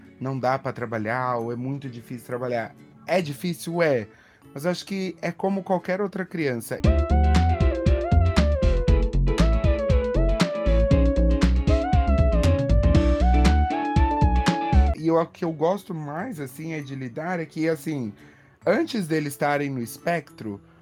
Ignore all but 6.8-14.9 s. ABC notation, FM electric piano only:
X:1
M:4/4
L:1/16
Q:"Swing 16ths" 1/4=118
K:Dlyd
V:1 name="FM electric piano"
[E=F=G=c] z [=F,EGc]3 z [EFGc]6 z4 | [EGAB]2 z [EGAB]4- [EGAB] z2 [EGAc]4 z2 | [C^DG^B] z [CDGB]3 z [CDGB]6 z4 | [DEAc]2 z [DEAe]2 z [DEAe]2 z [DEAd]2 z [DEAc]3 z |]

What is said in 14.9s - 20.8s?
E o que eu gosto mais assim é de lidar é que assim, antes deles estarem no espectro,